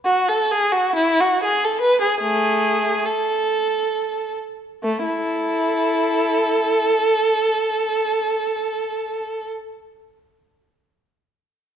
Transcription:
0.05 F#4
0.28 A4
0.51 G#4
0.72 F#4
0.96 E4
1.20 F#4
1.44 G#4
1.64 A4
1.82 B4
2.02 G#4
2.21 A3 G#4
3.05 A4
4.83 A3
5.05 E4 A4

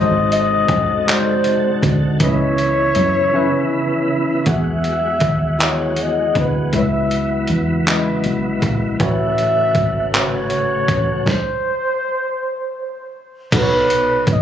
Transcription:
Already playing: G#1 C3 G#3 D#4 F#4 A4 C5 C#5 D#5 F#5
0.32 D#5, closed hi-hat
0.69 F#1, kick, closed hi-hat
1.07 G#3 D#4 F#4 A4 C5 D5, clap, closed hi-hat
1.17 D#5
1.44 closed hi-hat
1.83 D2, kick, closed hi-hat
2.20 C#2 C#3 E3 B3 C#4 D#4 E4 B4 C#5, kick, closed hi-hat
2.24 D#5
2.28 E4
2.58 closed hi-hat
2.95 F#2, closed hi-hat
3.33 C#3 C#4 E4 B4 E5
4.46 E2 E3 F#3 G#3 B3 F#4 G#4 E5, kick, closed hi-hat
4.50 E5
4.84 closed hi-hat
5.20 D#2, kick, closed hi-hat
5.59 B3 E4 F#4 G#4 D#5, clap, closed hi-hat
5.63 C#5
5.96 closed hi-hat
6.02 D#5
6.35 D2 B4, kick, closed hi-hat
6.73 C#2 C#3 G#3 B3 E4 B4 C#5 E5, kick, closed hi-hat
6.83 E5
7.11 closed hi-hat
7.47 E2, closed hi-hat
7.87 C#3 G#3 E4 B4 D#5, clap, closed hi-hat
8.24 B1, closed hi-hat
8.62 A#1, kick, closed hi-hat
9.00 A1 A2 C#3 A3 F#4 B4 C#5 E5, kick, closed hi-hat
9.38 closed hi-hat
9.75 G#1, kick, closed hi-hat
10.13 C#3 A3 F#4 B4 C#5, clap, closed hi-hat
10.50 closed hi-hat
10.88 A1, kick, closed hi-hat
11.26 C5, kick, snare
13.52 B1 B2 B3 D#4 A4 B4, kick, closed hi-hat, crash
13.57 B4
13.62 C#5
13.90 closed hi-hat
14.27 G#1, kick, closed hi-hat
14.33 D#5

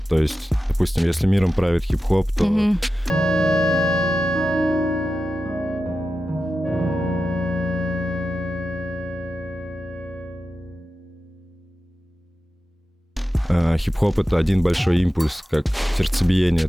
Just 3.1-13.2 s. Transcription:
Already playing: A#1 F2 F3 G#3 C4 F4 C#5
3.10 D#3
3.39 G#3
3.70 C4
4.02 F4
4.35 D#4
4.70 F4
5.05 C4
5.45 G#3
5.86 F2
6.28 D#3
6.64 A#1 C#5
6.73 F2
6.79 F3
6.86 A#3
6.92 C#4
6.98 F4

